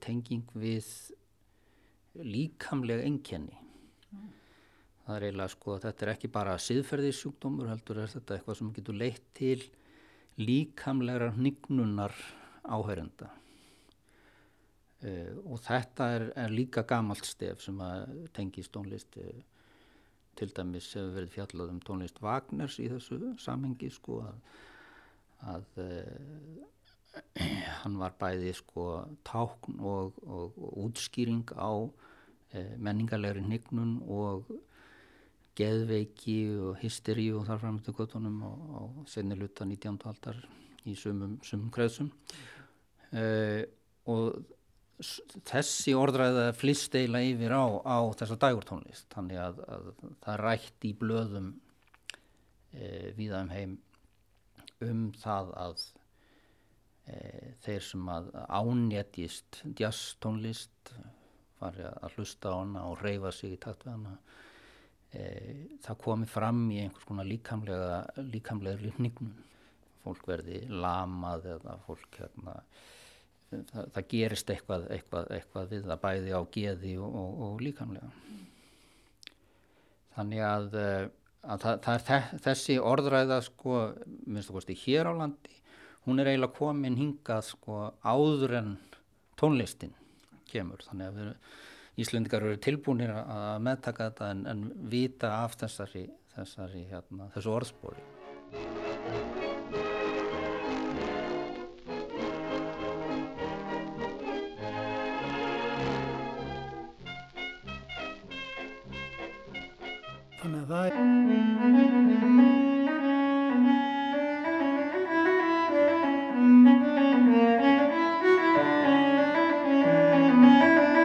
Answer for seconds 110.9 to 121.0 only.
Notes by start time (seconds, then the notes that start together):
110.95 B3
111.27 A3
111.59 B3
111.75 C#4
111.91 B3
112.07 A3
112.22 B3
112.38 C#4
112.86 D#4
113.01 C#4
113.49 B3
113.65 C#4
114.13 D4
114.44 E4
114.60 C#4
114.76 D4
114.94 F#4
115.07 E4
115.26 F#4
115.39 E4
115.71 D4
115.88 E4
116.03 C#4
116.33 B3
116.65 C#4
116.82 D4
116.96 C#4
117.13 B3
117.28 A#3
117.61 C#4
117.78 D4
117.92 E4
118.24 F#4
118.40 E4
118.55 D3 D4
118.85 C#4
119.17 D4
119.34 E4
119.50 D4
119.66 C#4
119.81 E3 D4
120.13 C#4
120.28 B3
120.43 C#4
120.60 E4
120.77 D4
120.95 E4